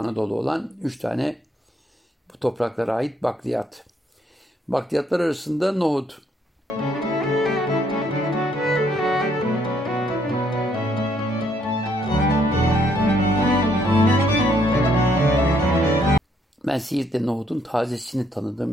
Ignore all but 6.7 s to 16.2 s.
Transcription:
Already playing: cello A3
6.79 harpsichord C#3, cello section C#3, viola section G3, cello C#4, violin section A4 E5
6.94 cello D4
7.00 viola section G3, harpsichord A3 E4, cello E4, violin section A4 E5
7.23 cello section C#3, harpsichord C#3, viola section G3, violin section A4 E5, cello A4
7.44 viola section G3, harpsichord A3 E4, cello G4, violin section A4 E5
7.58 cello F#4
7.66 cello section C#3, harpsichord C#3, viola section G3, cello E4, violin section A4 E5
7.88 viola section G3, harpsichord A3 E4, cello C#4, violin section A4 E5
8.01 cello E4
8.10 cello section D3, harpsichord D3, viola section F#3, cello D4, violin section A4 D5
8.23 cello E4
8.32 viola section F#3, harpsichord A3 D4, cello F#4, violin section A4 D5
8.53 harpsichord D3, cello section D3, viola section F#3, violin section A4 D5, cello B4
8.76 viola section F#3, harpsichord A3 D4, violin section A4 D5, cello A4
8.89 cello G4
8.96 harpsichord D3, cello section D3, viola section F#3, cello F#4, violin section A4 D5
9.20 viola section F#3, harpsichord A3 D4, cello G4, violin section A4 D5
9.32 cello A4
9.41 harpsichord B2, cello section B2, viola section F#3, cello A3, violin section B4 D5
9.56 cello B3
9.64 viola section F#3, harpsichord B3 D4, cello C#4, violin section B4 D5
9.85 cello section B2, harpsichord B2, viola section F#3, cello F#4, violin section B4 D5
10.07 viola section F#3, harpsichord B3 D4, cello E4, violin section B4 D5
10.23 cello D4
10.29 cello section B2, harpsichord B2, viola section F#3, cello B3, violin section B4 D5
10.51 viola section F#3, harpsichord B3 D4, violin section B4 D5
10.73 cello section A2, harpsichord A2, viola section A3, cello C#4, violin section E5
10.95 harpsichord A3 E4, viola section A3, violin section E5
11.18 cello section A2, harpsichord A2, viola section A3, violin section C#5 E5
11.30 violin section D5
11.40 viola section A3, harpsichord A3 E4, violin section E5
11.62 harpsichord A2, cello section A2, viola section A3, violin section E5 A5
11.85 viola section A3, harpsichord A3 E4, violin section E5 G5
11.98 violin section F#5
12.03 harpsichord A3 D4 F#4
12.07 harpsichord D2, double bass section D2, cello section D2, cello F#3, viola section D4, violin section B4 F#5
12.19 cello G3, violin section G5
12.30 cello A3, violin section A5
12.51 double bass section E1, harpsichord E2, cello section E2, cello F#3, violin section A4 F#5
12.73 cello G3, violin section G5
12.95 double bass section G1, harpsichord G2, cello section G2, cello A3, viola section D4, violin section A4 A5
13.07 cello G3, violin section G5
13.18 cello F#3, violin section F#5
13.36 harpsichord A3 D4 F#4, cello B3
13.40 double bass section F#1, harpsichord F#2, cello section F#2, violin section D5 B5
13.62 cello A3, violin section A5
13.73 cello G3, violin section G5
13.84 double bass section G1, cello section G2, harpsichord G2, cello A3, viola section E4, violin section C#5 A5
14.07 cello B3, violin section B5
14.18 cello C#4, violin section C#6
14.28 double bass section A1, harpsichord A2, cello section A2, cello D4, viola section D4, violin section D6
14.40 cello B3, violin section B5
14.51 cello A3, violin section A5
14.69 cello D3, harpsichord B3 D4 F#4
14.73 double bass section B1, harpsichord B2, cello section B2, viola section D4, violin section D5
14.84 cello E3, violin section E5
14.94 cello F#3, violin section F#5
15.16 double bass section C#2, harpsichord C#3, cello section C#3, cello D3, violin section D5
15.38 cello E3, violin section E5
15.60 double bass section E2, harpsichord E3, cello section E3, cello F#3, viola section C#4, violin section B4 F#5
15.71 cello E3, violin section E5
15.82 cello D3, violin section D5
16.01 cello G3, harpsichord B3 D4 F#4, violin section G5
16.05 double bass section D2, harpsichord D3, cello section D3, viola section B3, violin section B4

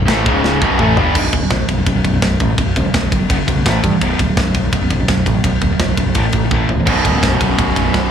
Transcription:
0.08 picked electric bass A1, distorted electric guitar A2 E3 A3, snare, china
0.26 picked electric bass C#1, distorted electric guitar C#2 G#2 C#3, kick
0.44 snare
0.61 picked electric bass B0, distorted electric guitar B1 F#2 B2, kick
0.79 picked electric bass A1, distorted electric guitar A2 E3 A3, mid tom
0.97 picked electric bass G1, distorted electric guitar G2 D3 G3, floor tom
1.15 picked electric bass B0, distorted electric guitar B1 F#2 B2, kick, crash
1.33 picked electric bass D1, distorted electric guitar B1 F#2, kick, ride
1.43 distorted electric guitar B1 F#2
1.50 picked electric bass B0, distorted electric guitar B1 F#2, kick, snare, ride
1.60 distorted electric guitar B1 F#2
1.69 picked electric bass B0, distorted electric guitar B1 F#2, kick, ride
1.78 distorted electric guitar B1 F#2
1.86 picked electric bass B0, distorted electric guitar B1 F#2, kick, ride
1.96 distorted electric guitar B1 F#2
2.05 picked electric bass B0, distorted electric guitar B1 F#2, kick, ride
2.14 distorted electric guitar B1 F#2
2.22 picked electric bass B0, distorted electric guitar B1 F#2, kick, snare, ride
2.40 picked electric bass A1, distorted electric guitar B1 F#2, kick, ride
2.50 distorted electric guitar B1 F#2
2.57 picked electric bass B0, distorted electric guitar B1 F#2, kick, ride
2.76 picked electric bass D1, distorted electric guitar B1 F#2, kick, ride
2.85 distorted electric guitar B1 F#2
2.94 picked electric bass B0, distorted electric guitar B1 F#2, kick, snare, ride
3.03 distorted electric guitar B1 F#2
3.11 picked electric bass G1, distorted electric guitar B1 F#2, kick, ride
3.20 distorted electric guitar B1 F#2
3.29 picked electric bass F#1, distorted electric guitar F#2 C#3 F#3, kick, ride
3.38 distorted electric guitar F#2 C#3
3.47 picked electric bass B1, distorted electric guitar F#2 C#3, kick, ride
3.57 distorted electric guitar F#2 C#3
3.65 picked electric bass A1, distorted electric guitar A2 E3 A3, kick, snare, ride
3.84 picked electric bass G2, distorted electric guitar A2 E3, kick, ride
3.93 distorted electric guitar A2 E3
4.01 picked electric bass B0, distorted electric guitar B1 F#2 B2, kick, ride
4.19 picked electric bass D1, distorted electric guitar B1 F#2, kick, ride
4.29 distorted electric guitar B1 F#2
4.37 picked electric bass B0, distorted electric guitar B1 F#2, kick, snare, ride
4.47 distorted electric guitar B1 F#2
4.54 picked electric bass B0, distorted electric guitar B1 F#2, kick, ride
4.64 distorted electric guitar B1 F#2
4.73 picked electric bass B0, distorted electric guitar B1 F#2, kick, ride
4.82 distorted electric guitar B1 F#2
4.90 picked electric bass B0, distorted electric guitar B1 F#2, kick, ride
5.00 distorted electric guitar B1 F#2
5.08 picked electric bass B0, distorted electric guitar B1 F#2, kick, snare, ride
5.26 picked electric bass A1, distorted electric guitar B1 F#2, kick, ride
5.34 distorted electric guitar B1 F#2
5.44 picked electric bass B0, distorted electric guitar B1 F#2, kick, ride
5.61 picked electric bass D1, distorted electric guitar B1 F#2, kick, ride
5.73 distorted electric guitar B1 F#2
5.79 picked electric bass B0, distorted electric guitar B1 F#2, kick, snare, ride
5.90 distorted electric guitar B1 F#2
5.97 picked electric bass B0, distorted electric guitar B1 F#2, kick, ride
6.07 distorted electric guitar B1 F#2
6.15 picked electric bass A1, distorted electric guitar A2 E3 A3, kick, ride
6.26 distorted electric guitar A2 E3
6.32 picked electric bass A1, distorted electric guitar A2 E3, kick, ride
6.45 distorted electric guitar A2 E3
6.51 picked electric bass A1, distorted electric guitar A2 E3 A3, kick, high tom
6.69 picked electric bass C#1, distorted electric guitar A2 E3, floor tom
6.80 distorted electric guitar A2 E3
6.87 picked electric bass B0, distorted electric guitar B1 F#2 B2, kick, crash
7.05 picked electric bass D1, distorted electric guitar B1 F#2, kick, ride
7.15 distorted electric guitar B1 F#2
7.23 picked electric bass B0, distorted electric guitar B1 F#2, kick, snare, ride
7.33 distorted electric guitar B1 F#2
7.40 picked electric bass B0, distorted electric guitar B1 F#2, kick, ride
7.50 distorted electric guitar B1 F#2
7.58 picked electric bass B0, distorted electric guitar B1 F#2, kick, ride
7.67 distorted electric guitar B1 F#2
7.76 picked electric bass B0, distorted electric guitar B1 F#2, kick, ride
7.85 distorted electric guitar B1 F#2
7.94 picked electric bass B0, distorted electric guitar B1 F#2, kick, snare, ride

